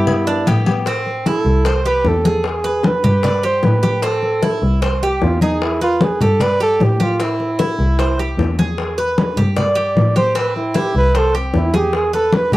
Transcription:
Already playing: double bass G2, nylon-string guitar G3 B3 G4, muted trumpet E4, cuban tres G4
0.07 cowbell, high conga, low conga
0.27 cuban tres D4, high conga
0.46 double bass A2, nylon-string guitar D3 G3 B3 G4, cuban tres G4, cowbell, high conga
0.66 nylon-string guitar G3 B3 G4, cowbell, high conga
0.86 cuban tres C4, high bongo, high conga
1.06 high bongo, high conga
1.26 cuban tres E4, muted trumpet A4, high bongo, high conga
1.45 double bass C2, high bongo
1.65 cuban tres C5, high bongo, high conga
1.85 cuban tres G4, muted trumpet B4, high conga
2.05 double bass E2, muted trumpet A4, high bongo, low bongo, high conga
2.24 cuban tres G#4, high bongo, high conga
2.44 muted trumpet G#4, high bongo, high conga
2.64 cuban tres B4, high bongo, high conga
2.83 muted trumpet B4, high bongo, high conga
3.03 double bass G2, cuban tres G4, high bongo, high conga, low conga
3.23 cuban tres D5, high bongo, high conga, low conga
3.43 cuban tres G4, muted trumpet C5, high conga
3.63 double bass A2, muted trumpet B4, high bongo, low bongo, high conga
3.83 cuban tres G4, high bongo, high conga
4.02 cuban tres C4, muted trumpet A4, high bongo, high conga
4.23 high bongo, high conga
4.43 cuban tres E4, high bongo, high conga
4.62 double bass C2, high bongo
4.82 cuban tres C5, high bongo, high conga
5.02 cuban tres G4, muted trumpet G4, high conga
5.22 double bass E2, muted trumpet F4, high bongo, low bongo, high conga
5.41 muted trumpet D#4, cuban tres G#4, high bongo, high conga
5.62 muted trumpet E4, high bongo, high conga
5.81 muted trumpet F4, cuban tres B4, high bongo, high conga
6.01 muted trumpet G#4, high bongo, high conga
6.21 double bass G2, cuban tres G4, muted trumpet A4, high bongo, high conga, low conga
6.40 muted trumpet B4, cuban tres D5, high bongo, high conga, low conga
6.60 cuban tres G4, muted trumpet A4, high conga
6.79 double bass A2, high bongo, low bongo, high conga
6.83 muted trumpet G4
7.00 muted trumpet F4, cuban tres G4, high bongo, high conga
7.20 cuban tres C4, muted trumpet E4, high bongo, high conga
7.40 high bongo, high conga
7.59 cuban tres E4, high bongo, high conga
7.79 double bass C2, high bongo
7.99 cuban tres C5, high bongo, high conga
8.19 cuban tres G4, high conga
8.37 double bass E2, high bongo, low bongo, high conga
8.59 cuban tres G#4, high bongo, high conga
8.78 high bongo, high conga
8.98 cuban tres B4, high bongo, high conga
9.18 high bongo, high conga
9.37 double bass G2, cuban tres G4, high bongo, high conga, low conga
9.56 cuban tres D5, muted trumpet D5, high bongo, high conga, low conga
9.75 cuban tres G4, high conga
9.96 double bass A2, high bongo, low bongo, high conga
10.16 cuban tres G4, muted trumpet C5, high bongo, high conga
10.35 cuban tres C4, muted trumpet B4, high bongo, high conga
10.56 muted trumpet E4, high bongo, high conga
10.74 cuban tres E4, muted trumpet G4, high bongo, high conga
10.95 double bass C2, muted trumpet B4, high bongo
11.15 muted trumpet A4, cuban tres C5, high bongo, high conga
11.34 muted trumpet C4, cuban tres G4, high conga
11.54 double bass E2, muted trumpet E4, high bongo, low bongo, high conga
11.74 muted trumpet G4, cuban tres G#4, high bongo, high conga
11.93 muted trumpet G#4, high bongo, high conga
12.13 muted trumpet A4, cuban tres B4, high bongo, high conga
12.32 muted trumpet B4, high bongo, high conga
12.52 double bass G2, high conga, low conga

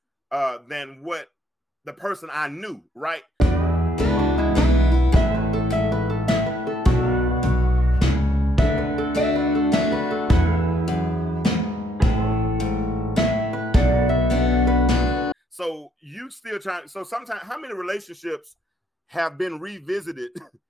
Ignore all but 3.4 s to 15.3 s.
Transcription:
Already playing: resonator guitar played with a steel bar D5
3.41 steel-string acoustic guitar E2, upright bass E2, pedal steel guitar F#4 B4 D5, kick, closed hi-hat
3.66 pedal steel guitar G#4 E5
3.98 upright bass C#2, steel-string acoustic guitar E3 G#3 B3 E4, resonator guitar played with a steel bar D4 B4, closed hi-hat
4.19 resonator guitar played with a steel bar D4 F#4
4.38 resonator guitar played with a steel bar G#3 E4
4.55 upright bass B1, steel-string acoustic guitar E3 G#3 B3 E4, resonator guitar played with a steel bar E4, snare, closed hi-hat
4.92 steel-string acoustic guitar B3 E4
5.12 upright bass A1, steel-string acoustic guitar A2, pedal steel guitar G#4 B4 E5, resonator guitar played with a steel bar E5, kick, closed hi-hat
5.33 pedal steel guitar A4, resonator guitar played with a steel bar B4
5.39 pedal steel guitar C#5
5.53 resonator guitar played with a steel bar A4
5.70 steel-string acoustic guitar G#2, resonator guitar played with a steel bar E5, closed hi-hat
5.92 resonator guitar played with a steel bar B4
6.10 resonator guitar played with a steel bar A4
6.28 steel-string acoustic guitar A2, resonator guitar played with a steel bar E5, snare, closed hi-hat
6.46 resonator guitar played with a steel bar B4
6.67 resonator guitar played with a steel bar A4
6.85 upright bass B1, steel-string acoustic guitar B2, resonator guitar played with a steel bar F#4, pedal steel guitar A4 D5, kick, closed hi-hat
6.90 pedal steel guitar E5
7.13 pedal steel guitar B4 F#5
7.43 upright bass B1, steel-string acoustic guitar B2, closed hi-hat
8.01 upright bass C#2, steel-string acoustic guitar C#3, snare, closed hi-hat
8.58 upright bass D2, steel-string acoustic guitar D3, pedal steel guitar B4 D5 F#5, resonator guitar played with a steel bar E5, kick, closed hi-hat
8.78 resonator guitar played with a steel bar B4
8.83 pedal steel guitar A4
8.98 resonator guitar played with a steel bar A4
9.15 steel-string acoustic guitar D3 A3 D4 F#4, resonator guitar played with a steel bar E5, closed hi-hat
9.36 resonator guitar played with a steel bar B4
9.55 resonator guitar played with a steel bar A4
9.72 steel-string acoustic guitar D3 A3 D4 F#4, resonator guitar played with a steel bar E5, snare, closed hi-hat
9.92 resonator guitar played with a steel bar B4
10.11 resonator guitar played with a steel bar A4
10.30 steel-string acoustic guitar E2, upright bass E2, resonator guitar played with a steel bar E4, pedal steel guitar A4 B4 F#5, kick, closed hi-hat
10.50 pedal steel guitar G#4
10.58 pedal steel guitar E5
10.87 steel-string acoustic guitar F#2, closed hi-hat
11.45 steel-string acoustic guitar G#2, snare, closed hi-hat
12.00 upright bass A1, steel-string acoustic guitar A2, pedal steel guitar G#4 B4 E5, kick, closed hi-hat
12.20 pedal steel guitar A4
12.26 pedal steel guitar C#5
12.59 steel-string acoustic guitar G#2, closed hi-hat
13.16 steel-string acoustic guitar A2, resonator guitar played with a steel bar E5, snare, closed hi-hat
13.53 resonator guitar played with a steel bar B4
13.74 upright bass B1, steel-string acoustic guitar B2, pedal steel guitar A4 D5 F#5, resonator guitar played with a steel bar D5, kick, closed hi-hat
14.00 pedal steel guitar B4
14.09 resonator guitar played with a steel bar E5
14.30 steel-string acoustic guitar D3 B3 D4 F#4, closed hi-hat
14.67 resonator guitar played with a steel bar B4
14.89 steel-string acoustic guitar D3 B3 D4 F#4, snare, closed hi-hat

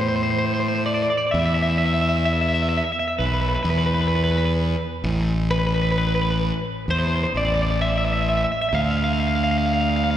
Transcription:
Already playing: fingered electric bass A2
0.01 clean electric guitar C5
0.08 clean electric guitar C5
0.16 clean electric guitar C5
0.23 clean electric guitar C5
0.30 clean electric guitar C5
0.38 clean electric guitar C5
0.46 clean electric guitar C5
0.54 clean electric guitar C5
0.60 clean electric guitar C5
0.68 clean electric guitar C5
0.75 clean electric guitar C5
0.86 clean electric guitar D5
0.94 clean electric guitar D5
1.02 clean electric guitar D5
1.10 clean electric guitar D5
1.17 clean electric guitar D5
1.27 clean electric guitar D5
1.31 fingered electric bass E2, clean electric guitar E5
1.39 clean electric guitar E5
1.45 clean electric guitar E5
1.54 clean electric guitar E5
1.62 clean electric guitar E5
1.70 clean electric guitar E5
1.78 clean electric guitar E5
1.86 clean electric guitar E5
1.94 clean electric guitar E5
2.01 clean electric guitar E5
2.09 clean electric guitar E5
2.17 clean electric guitar E5
2.25 clean electric guitar E5
2.33 clean electric guitar E5
2.41 clean electric guitar E5
2.48 clean electric guitar E5
2.54 clean electric guitar E5
2.62 clean electric guitar E5
2.69 clean electric guitar E5
2.77 clean electric guitar E5
2.84 clean electric guitar E5
2.92 clean electric guitar E5
2.99 clean electric guitar E5
3.08 clean electric guitar E5
3.19 fingered electric bass B1, clean electric guitar B4
3.26 clean electric guitar B4
3.34 clean electric guitar B4
3.41 clean electric guitar B4
3.49 clean electric guitar B4
3.55 clean electric guitar B4
3.63 fingered electric bass E2, clean electric guitar B4
3.70 clean electric guitar B4
3.78 clean electric guitar B4
3.86 clean electric guitar B4
3.94 clean electric guitar B4
4.01 clean electric guitar B4
4.08 clean electric guitar B4
4.16 clean electric guitar B4
4.24 clean electric guitar B4
4.31 clean electric guitar B4
4.38 clean electric guitar B4
4.45 clean electric guitar B4
5.04 fingered electric bass A1
5.51 clean electric guitar B4
5.59 clean electric guitar B4
5.67 clean electric guitar B4
5.75 clean electric guitar B4
5.82 clean electric guitar B4
5.91 clean electric guitar B4
5.98 clean electric guitar B4
6.07 clean electric guitar B4
6.15 clean electric guitar B4
6.22 clean electric guitar B4
6.30 clean electric guitar B4
6.88 fingered electric bass E2, clean electric guitar C5
6.99 clean electric guitar C5
7.08 clean electric guitar C5
7.16 clean electric guitar C5
7.23 clean electric guitar C5
7.34 fingered electric bass A1, clean electric guitar D5
7.45 clean electric guitar D5
7.54 clean electric guitar D5
7.62 clean electric guitar D5
7.71 clean electric guitar D5
7.82 clean electric guitar E5
7.89 clean electric guitar E5
7.98 clean electric guitar E5
8.05 clean electric guitar E5
8.13 clean electric guitar E5
8.22 clean electric guitar E5
8.29 clean electric guitar E5
8.37 clean electric guitar E5
8.44 clean electric guitar E5
8.52 clean electric guitar E5
8.62 clean electric guitar E5
8.69 fingered electric bass D2, clean electric guitar E5
8.75 clean electric guitar F5
8.82 clean electric guitar F5
8.91 clean electric guitar F5
8.97 clean electric guitar F5
9.04 clean electric guitar F5
9.13 clean electric guitar F5
9.20 clean electric guitar F5
9.27 clean electric guitar F5
9.35 clean electric guitar F5
9.44 clean electric guitar F5
9.51 clean electric guitar F5
9.58 clean electric guitar F5
9.66 clean electric guitar F5
9.74 clean electric guitar F5
9.81 clean electric guitar F5
9.89 clean electric guitar F5
9.96 clean electric guitar F5
10.04 clean electric guitar F5
10.11 clean electric guitar F5

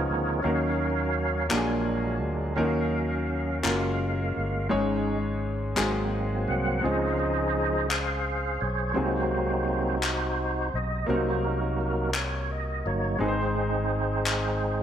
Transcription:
Already playing: grand piano C#3 B3 C#4 D#4 F4 A#4, tonewheel organ F3 B3 D#4 F4 G#4 A#4 C#5
0.10 fingered electric bass D2
0.42 fingered electric bass D#2, grand piano D#3 A#3 C#4 D#4 F#4 A#4, tonewheel organ F#3 C#4 A#4 C#5 F5
1.49 fingered electric bass A#1, grand piano A#2 A#3 D4 F4 F#4 G4, tonewheel organ F#3 G#3 D4, clap
1.57 grand piano G#4
2.23 fingered electric bass D2
2.54 grand piano D#3 A#3 C#4 D#4 F4 A#4, tonewheel organ F#3 C#4 F5
2.59 fingered electric bass D#2
2.63 grand piano F#4
3.63 fingered electric bass F#1, tonewheel organ G#3 A#3 F5, grand piano A#3 C#4 F4 F#4 A#4, clap
4.37 fingered electric bass G1
4.69 fingered electric bass G#1, grand piano G#2 G#3 C#4 D#4 G#4 C#5, tonewheel organ G#3 C#4 D#4
5.76 fingered electric bass G#1, grand piano G#2 G#3 C4 D#4 F#4 G#4, tonewheel organ F#3 A#3 C4, clap
6.48 fingered electric bass C2, tonewheel organ F#5
6.81 fingered electric bass C#2, grand piano C#3 G#3 C4 C#4 F4 G#4
6.85 tonewheel organ F3 G#3 D#4 G#4 C5 D#5
7.12 tonewheel organ F5
7.18 tonewheel organ G#4 C5 D#5
7.89 tonewheel organ G#4 C5 F5, clap
8.61 fingered electric bass B1, tonewheel organ C#5
8.94 fingered electric bass C2, grand piano C3 G#3 C4 D#4 F#4 G#4, tonewheel organ F#3 A#3 C4 D#4 F#4 C5
10.03 clap
10.74 fingered electric bass B1, tonewheel organ D#5
11.06 fingered electric bass C2, grand piano C3 A#3 C4 C#4 F#4 A#4, tonewheel organ F#3 A#3 D#4 F#4 C5
11.15 grand piano D#4
11.44 tonewheel organ A#4
11.81 tonewheel organ A#4
12.14 tonewheel organ C#5, clap
12.52 tonewheel organ D#5
12.85 fingered electric bass G1, tonewheel organ F#3 A#3 D#4 C#5
13.18 fingered electric bass G#1, grand piano G#2 G#3 C4 D#4 G#4, tonewheel organ G#3 C4 D#4 G#4
13.23 grand piano B4, tonewheel organ C5
13.28 grand piano C5
14.26 clap

